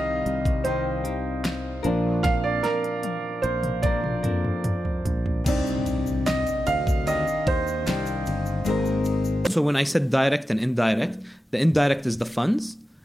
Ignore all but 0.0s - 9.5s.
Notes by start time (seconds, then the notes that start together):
Already playing: C2 C3 D#3 G3 C4 D#4 G4 D#5 F5
0.26 C2, closed hi-hat
0.45 kick, closed hi-hat
0.64 D#3 C4 D#4 G4 C5, closed hi-hat
1.04 C4 D#4 G4, closed hi-hat
1.44 snare, closed hi-hat
1.83 A#1 F3 A#3 D4 A#4, closed hi-hat
1.88 A#2
2.23 F5, kick, snare, closed hi-hat
2.44 D5
2.63 A#4, snare, closed hi-hat
2.84 closed hi-hat
3.03 closed hi-hat, high tom
3.42 A#1 C5, closed hi-hat
3.63 closed hi-hat, mid tom
3.82 F3 A#3 D4 A#4 D5, kick, closed hi-hat
4.04 mid tom
4.23 F2 A#3 D4 A#4, closed hi-hat, mid tom
4.45 mid tom
4.64 closed hi-hat, mid tom
4.85 floor tom
5.05 A#1, closed hi-hat, floor tom
5.26 floor tom
5.44 C2 C3 C4 D#4 D5, kick, crash, ride, impact, shaker
5.49 D4 G4
5.67 shaker
5.86 ride, shaker
6.06 shaker
6.26 D#5, snare, ride, shaker
6.47 ride, shaker
6.67 D2 F5, ride, shaker
6.87 kick, shaker
7.06 D#3 C4 D4 G4 D#5, ride, shaker
7.27 shaker
7.47 D#2 C5, kick, ride
7.67 shaker
7.86 C2 D#3 C4 D4 G4, snare, ride, shaker
8.06 ride, shaker
8.26 G1, ride, shaker
8.46 shaker
8.65 G#1 G#3 A#3 C4 D#4, ride, shaker
8.70 A#4
8.85 shaker
9.04 ride, shaker
9.24 shaker